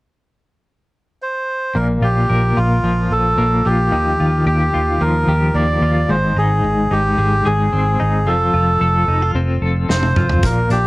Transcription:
1.22 C5
1.75 A#1 A#2 A#4
2.02 A#1 F4 G4
2.29 A#1 A#4
2.56 A#1 F4
2.83 A#1 F3
3.11 A#1 A4
3.38 A#1 A#3
3.65 A#1 F4 G4
3.92 D#2 D#3
4.20 D#2 F4
4.46 D#2 G4
4.74 D#2 F4
5.01 D#2 F3 A#4
5.27 D#2 G4
5.54 D#2 A#3 D5
5.81 D#2 F4
6.09 G#1 G#2 C5
6.37 G#1 D#4 G#4
6.64 G#1
6.91 G#1 D#4 G4
7.18 G#1 G#3
7.45 G#1 G#4
7.73 G#1 C4
8.00 G#1 D#4
8.27 F1 F3 A4
8.54 F1 F4
8.81 F1 A4
9.08 F1 D#4
9.22 F4
9.35 F1 C4
9.62 F1 A4
9.89 F1 C4 C5, snare
10.03 high tom
10.16 F1 F4, mid tom
10.29 floor tom
10.43 A#1 A#2 A#4, kick, closed hi-hat
10.70 A#1 D4 G4, closed hi-hat

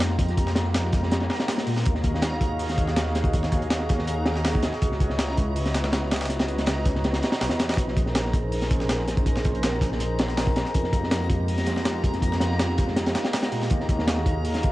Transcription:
Already playing: F2 G#3 A#3 D#4 F4 G4 A#5
0.00 snare, closed hi-hat
0.10 snare
0.19 kick, closed hi-hat
0.28 snare, closed hi-hat
0.37 kick, closed hi-hat
0.47 snare
0.55 snare, closed hi-hat
0.65 snare
0.74 snare, closed hi-hat
0.84 snare
0.92 G#3 A#3 D#4 F4 G4, kick, snare, closed hi-hat
1.02 F2, snare
1.11 snare, closed hi-hat
1.20 snare, closed hi-hat
1.30 snare, closed hi-hat
1.40 snare, closed hi-hat
1.48 snare, closed hi-hat, open hi-hat
1.58 snare, closed hi-hat
1.67 A#2, closed hi-hat, open hi-hat
1.76 snare
1.85 D#2, kick, closed hi-hat
1.95 snare
2.04 kick, closed hi-hat
2.14 snare
2.22 snare, closed hi-hat
2.32 snare
2.41 F#4 G#4 C#5 D#5 F5, kick, closed hi-hat
2.50 D#2
2.59 closed hi-hat, open hi-hat
2.69 snare, closed hi-hat
2.78 kick, closed hi-hat
2.88 snare
2.96 snare, closed hi-hat
3.07 snare
3.15 snare, closed hi-hat
3.24 kick, closed hi-hat
3.34 kick, closed hi-hat
3.43 snare
3.52 kick, closed hi-hat
3.62 closed hi-hat
3.71 snare, closed hi-hat
3.80 snare
3.89 F#4 G#4 C#5 D#5 F5, kick, snare, closed hi-hat
3.99 D#2, snare
4.07 closed hi-hat
4.26 D#2, snare, closed hi-hat
4.36 snare
4.45 snare, closed hi-hat, open hi-hat
4.55 kick
4.63 snare, closed hi-hat
4.72 snare
4.82 C#2, kick, closed hi-hat
4.92 snare
5.00 kick, closed hi-hat
5.10 snare
5.19 snare, closed hi-hat
5.28 snare
5.37 E4 F#4 B4 C#5 D#5, kick, closed hi-hat
5.47 C#2
5.56 closed hi-hat, open hi-hat
5.65 snare, closed hi-hat
5.74 snare, closed hi-hat
5.84 snare, closed hi-hat
5.93 snare, closed hi-hat
6.03 snare
6.11 snare, closed hi-hat
6.16 snare, closed hi-hat
6.21 snare, closed hi-hat
6.25 snare, closed hi-hat
6.29 snare, closed hi-hat
6.39 snare, closed hi-hat
6.48 snare, closed hi-hat
6.58 snare, closed hi-hat
6.66 snare, closed hi-hat
6.77 snare
6.85 E4 F#4 B4 C#5 D#5, kick, snare, closed hi-hat
6.95 C#2, snare
7.04 snare, closed hi-hat
7.13 snare, closed hi-hat
7.22 snare, closed hi-hat
7.32 snare, closed hi-hat
7.41 B1, snare, closed hi-hat, open hi-hat
7.49 E2, snare, closed hi-hat
7.59 snare, closed hi-hat
7.69 snare, closed hi-hat
7.74 A#1, kick, snare, closed hi-hat
7.78 A#5, closed hi-hat
7.88 snare
7.96 kick, closed hi-hat
8.06 snare
8.15 snare, closed hi-hat
8.25 snare
8.33 C#4 D#4 G#4 A#4 C5, kick, closed hi-hat
8.43 A#1
8.52 closed hi-hat, open hi-hat
8.62 snare, closed hi-hat
8.71 kick, closed hi-hat
8.80 snare
8.89 snare, closed hi-hat
8.99 snare
9.08 snare, closed hi-hat
9.17 kick, closed hi-hat
9.26 kick, closed hi-hat
9.36 snare
9.44 kick, closed hi-hat
9.55 closed hi-hat
9.63 snare, closed hi-hat
9.73 snare
9.81 C#4 D#4 G#4 A#4 C5, kick, snare, closed hi-hat
9.91 A#1, snare
10.00 closed hi-hat
10.19 A#1, snare, closed hi-hat
10.28 snare
10.37 snare, closed hi-hat, open hi-hat
10.47 kick
10.56 snare, closed hi-hat
10.65 snare
10.74 F2, kick, closed hi-hat
10.84 snare
10.93 kick, closed hi-hat
11.03 snare
11.11 snare, closed hi-hat
11.21 snare
11.30 G#3 A#3 D#4 F4 G4, kick, closed hi-hat
11.40 F2
11.48 closed hi-hat, open hi-hat
11.58 snare, closed hi-hat
11.66 snare, closed hi-hat
11.76 snare
11.85 snare, closed hi-hat
11.95 snare
12.04 kick, closed hi-hat
12.13 snare, closed hi-hat
12.22 kick, closed hi-hat
12.32 snare
12.40 snare, closed hi-hat
12.51 snare
12.59 snare, closed hi-hat
12.69 snare
12.78 G#3 A#3 D#4 F4 G4, kick, snare, closed hi-hat
12.88 F2, snare
12.96 snare, closed hi-hat
13.06 snare, closed hi-hat
13.15 snare, closed hi-hat
13.24 snare, closed hi-hat
13.33 snare, closed hi-hat, open hi-hat
13.43 snare, closed hi-hat
13.52 A#2, closed hi-hat, open hi-hat
13.62 snare
13.70 D#2, kick, closed hi-hat
13.80 snare
13.89 kick, closed hi-hat
13.99 snare
14.07 snare, closed hi-hat
14.17 snare
14.26 F#4 G#4 C#5 D#5 F5, kick, closed hi-hat
14.36 D#2
14.45 closed hi-hat, open hi-hat
14.54 snare, closed hi-hat
14.63 kick, closed hi-hat

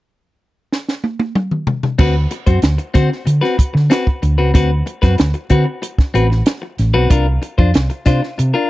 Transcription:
0.72 snare
0.88 snare
1.04 high tom
1.19 high tom
1.35 mid tom
1.51 mid tom
1.67 floor tom
1.83 floor tom
1.99 D2 C4 F#4 B4, kick, crash
2.31 muted clean electric guitar stroke, closed hi-hat
2.46 F#2 C4 F#4 C5, kick, closed hi-hat
2.62 D2, muted clean electric guitar stroke, snare, closed hi-hat
2.78 muted clean electric guitar stroke, closed hi-hat
2.94 D3 C4 F#4 C5, kick, snare, closed hi-hat
3.10 muted clean electric guitar stroke, snare
3.26 D3, muted clean electric guitar stroke, closed hi-hat
3.41 C4 F#4 B4, snare
3.57 muted clean electric guitar stroke, muted fingered electric bass stroke, kick, closed hi-hat
3.74 D3, muted clean electric guitar stroke, snare
3.90 C4 F#4 B4, snare, closed hi-hat
4.07 kick
4.22 D2, muted clean electric guitar stroke, closed hi-hat
4.38 C#2 C4 F#4 B4
4.54 D2 C4 F#4 B4, kick, closed hi-hat
4.86 muted clean electric guitar stroke, closed hi-hat
5.02 F#2 C4 F#4 B4, kick, snare, closed hi-hat
5.18 D2, muted clean electric guitar stroke, snare, closed hi-hat
5.34 muted clean electric guitar stroke, closed hi-hat
5.50 D3 C4 F#4 B4, kick, closed hi-hat
5.66 muted clean electric guitar stroke
5.82 muted clean electric guitar stroke, closed hi-hat
5.98 muted fingered electric bass stroke, kick, snare
6.14 A1 C4 F#4 B4, closed hi-hat
6.30 muted clean electric guitar stroke, snare
6.46 muted clean electric guitar stroke, snare, closed hi-hat
6.62 muted clean electric guitar stroke
6.78 A1, snare, closed hi-hat
6.94 B1 C4 F#4 B4
7.10 C2 D4 F4 A#4, kick, closed hi-hat
7.42 muted clean electric guitar stroke, closed hi-hat
7.58 F2 D4 F4 C5, kick
7.74 C2, muted clean electric guitar stroke, snare, closed hi-hat
7.90 muted clean electric guitar stroke, closed hi-hat
8.06 C3 D4 F4 C5, kick, snare, closed hi-hat
8.22 muted clean electric guitar stroke, snare
8.38 C3, muted clean electric guitar stroke, closed hi-hat
8.54 D4 F4 A#4

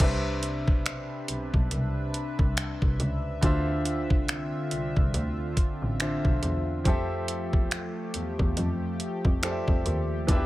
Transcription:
0.00 C2 C3 C4 D4 B4 E5, kick, closed hi-hat, crash
0.43 closed hi-hat
0.68 B1, kick
0.86 finger snap, closed hi-hat
1.28 B1, closed hi-hat
1.54 B1, kick
1.71 C2, closed hi-hat
2.14 closed hi-hat
2.39 C2, kick
2.57 finger snap, closed hi-hat
2.82 C2, kick
3.00 C#2, closed hi-hat
3.41 D2 D3 C4 D4 F4 C5, kick, closed hi-hat
3.46 E5
3.85 closed hi-hat
4.10 C2, kick
4.28 finger snap, closed hi-hat
4.71 C2, closed hi-hat
4.97 C2, kick
5.14 D2, closed hi-hat
5.57 kick, closed hi-hat
5.82 A1
6.00 D3 D4 F4 C5 E5, finger snap, closed hi-hat
6.25 B1, kick
6.43 E2, closed hi-hat
6.84 F2 F3 A3 C4 G4 A4, kick, closed hi-hat
6.89 E5
7.28 closed hi-hat
7.53 E2, kick
7.71 finger snap, closed hi-hat
8.14 E2, closed hi-hat
8.39 E2, kick
8.57 F2, closed hi-hat
9.00 closed hi-hat
9.25 F2, kick
9.42 F3 C4 G4 A4 D5, finger snap, closed hi-hat
9.51 E5
9.68 F2, kick
9.86 D#2, closed hi-hat
10.27 E2 E3 B3 D4 F4 B4, kick, closed hi-hat
10.32 E5
10.36 G4

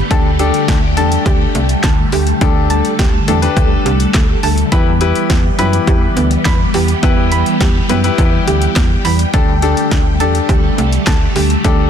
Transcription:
Already playing: D3 A3
0.10 D2 G3 D4 G4 A4 A5, kick, closed hi-hat
0.39 D4 G4 A4, closed hi-hat
0.54 closed hi-hat
0.68 D2 A3, kick, snare, closed hi-hat
0.97 E2 D4 G4 A4 A5, closed hi-hat
1.12 closed hi-hat
1.26 D2 G4, kick, closed hi-hat
1.55 C2 A3, closed hi-hat
1.69 closed hi-hat
1.84 D2 A5, kick, snare, clap, closed hi-hat
2.12 D2 G4, open hi-hat
2.27 closed hi-hat
2.41 D2 A3 D4 G4 A4, kick, closed hi-hat
2.70 A5, closed hi-hat
2.85 closed hi-hat
2.99 D2 G4, kick, snare, closed hi-hat
3.28 E2 A3 D4 G4 A4, closed hi-hat
3.42 D4 G4 B4, closed hi-hat
3.57 D2, kick, closed hi-hat
3.85 C2 G4, closed hi-hat
4.00 closed hi-hat
4.14 D2 A3, kick, snare, clap, closed hi-hat
4.43 D2 A5, open hi-hat
4.58 closed hi-hat
4.72 E2 E3 B3 E4 G4 B4 B5, kick, closed hi-hat
5.01 E4 G4 B4, closed hi-hat
5.15 closed hi-hat
5.30 E2 B3, kick, snare, closed hi-hat
5.58 F#2 E4 G4 B4 B5, closed hi-hat
5.73 closed hi-hat
5.87 E2 G4, kick, closed hi-hat
6.16 D2 B3, closed hi-hat
6.31 closed hi-hat
6.45 E2 B5, kick, snare, clap, closed hi-hat
6.74 E2 G4, open hi-hat
6.88 closed hi-hat
7.03 E2 B3 E4 G4 B4, kick, closed hi-hat
7.32 B5, closed hi-hat
7.46 closed hi-hat
7.61 E2 G4, kick, snare, closed hi-hat
7.89 F#2 B3 E4 G4 B4, closed hi-hat
8.04 E4 G4 B4, closed hi-hat
8.18 E2, kick, closed hi-hat
8.47 D2 G4, closed hi-hat
8.62 closed hi-hat
8.76 E2 B3, kick, snare, clap, closed hi-hat
9.05 E2 B5, open hi-hat
9.19 closed hi-hat
9.33 D2 D3 A3 D4 G4 A4 A5, kick, closed hi-hat
9.62 D4 G4 A4, closed hi-hat
9.77 closed hi-hat
9.91 D2 A3, kick, snare, closed hi-hat
10.20 E2 D4 G4 A4 A5, closed hi-hat
10.35 closed hi-hat
10.49 D2 G4, kick, closed hi-hat
10.78 C2 A3, closed hi-hat
10.92 closed hi-hat
11.07 D2 A5, kick, snare, clap, closed hi-hat
11.36 D2 G4, open hi-hat
11.50 closed hi-hat
11.64 D2 A3 D4 G4 A4 F#5, kick, closed hi-hat

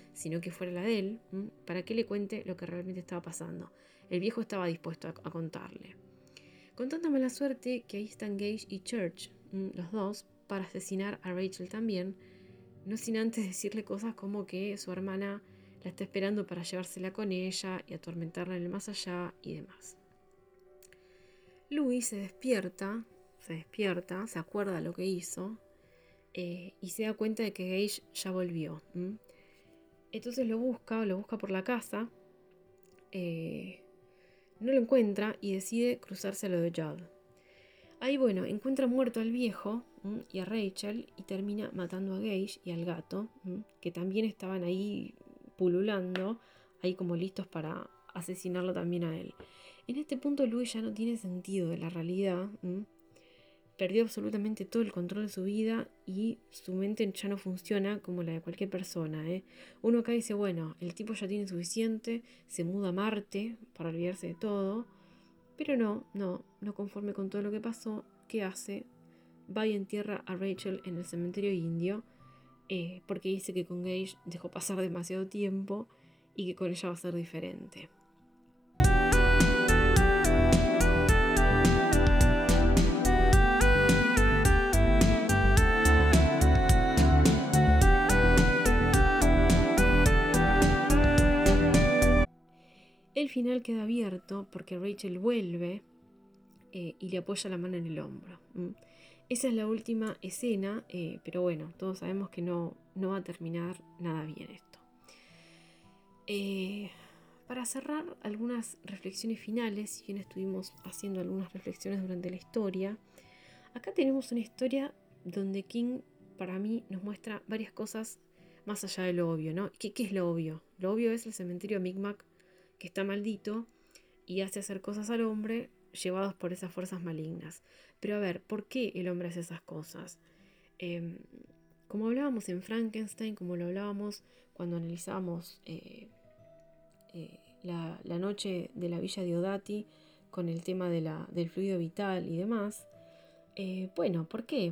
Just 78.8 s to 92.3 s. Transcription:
78.84 E1 E3 B3 D4 F#4 G4, kick, closed hi-hat
79.12 E1 B4, closed hi-hat
79.26 E1
79.40 E1, snare, closed hi-hat
79.68 E1 A4, closed hi-hat
79.82 E1
79.96 B1 G4, kick, closed hi-hat
80.24 E1 E4, closed hi-hat
80.38 E1
80.52 E1, snare, closed hi-hat
80.80 E1 B4, closed hi-hat
80.94 E1
81.09 E1 E4 A4, kick, closed hi-hat
81.36 E1 G4, closed hi-hat
81.51 E1
81.65 E1, snare, closed hi-hat
81.93 E1 D4, closed hi-hat
82.07 E1, kick
82.21 B1, kick, closed hi-hat
82.49 E1, snare, closed hi-hat
82.63 E1
82.77 E1, snare, closed hi-hat
83.05 E1 F#4, closed hi-hat
83.19 E1
83.33 G1 A3 G4, kick, closed hi-hat
83.61 G1 B4, closed hi-hat
83.75 G1
83.89 G1, snare, closed hi-hat
84.17 G1 A4, closed hi-hat
84.31 G1
84.45 D2 G4, kick, closed hi-hat
84.73 G1 E4, closed hi-hat
84.87 G1
85.01 G1, snare, closed hi-hat
85.29 G1 G4, closed hi-hat
85.43 G1
85.57 D2 D3 C4 E4 A4 F#5, kick, closed hi-hat
85.85 D2, closed hi-hat
85.99 D2
86.13 D2 E4, snare, closed hi-hat
86.41 D2 F#4, closed hi-hat
86.55 D2, kick
86.69 A1, kick, closed hi-hat
86.97 D2, snare, closed hi-hat
87.11 D2
87.25 D2, snare, closed hi-hat
87.53 D2 F#4, closed hi-hat
87.67 D2
87.81 E1 D3 E3 B3 D4 G4, kick, closed hi-hat
88.09 E1 G3 B4, closed hi-hat
88.23 E1
88.37 E1 D3, snare, closed hi-hat
88.66 E1 B3 A4, closed hi-hat
88.80 E1
88.93 B1 D3 G4, kick, closed hi-hat
89.22 E1 D4 E4, closed hi-hat
89.36 E1
89.50 E1 D3, snare, closed hi-hat
89.78 E1 G3 B4, closed hi-hat
89.92 E1
90.06 E1 D3 A4, kick, closed hi-hat
90.34 E1 B3 G4, closed hi-hat
90.48 E1
90.62 E1 D3, snare, closed hi-hat
90.90 E1 D4, closed hi-hat
91.04 E1, kick
91.18 B1 D3, kick, closed hi-hat
91.46 E1 G3, snare, closed hi-hat
91.60 E1
91.74 E1 D3 D5, snare, closed hi-hat
92.02 E1 B3, closed hi-hat
92.16 E1

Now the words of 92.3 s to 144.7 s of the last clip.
El final queda abierto porque Rachel vuelve eh, y le apoya la mano en el hombro. Esa es la última escena, eh, pero bueno, todos sabemos que no, no va a terminar nada bien esto. Eh, para cerrar algunas reflexiones finales, si bien estuvimos haciendo algunas reflexiones durante la historia, acá tenemos una historia donde King para mí nos muestra varias cosas más allá de lo obvio, ¿no? ¿Qué, qué es lo obvio? Lo obvio es el cementerio Micmac que está maldito y hace hacer cosas al hombre llevados por esas fuerzas malignas. Pero a ver, ¿por qué el hombre hace esas cosas? Em, como hablábamos en Frankenstein, como lo hablábamos cuando analizábamos eh, eh, la, noche de la villa de Odati con el tema del fluido vital y demás, eh, bueno, ¿por qué?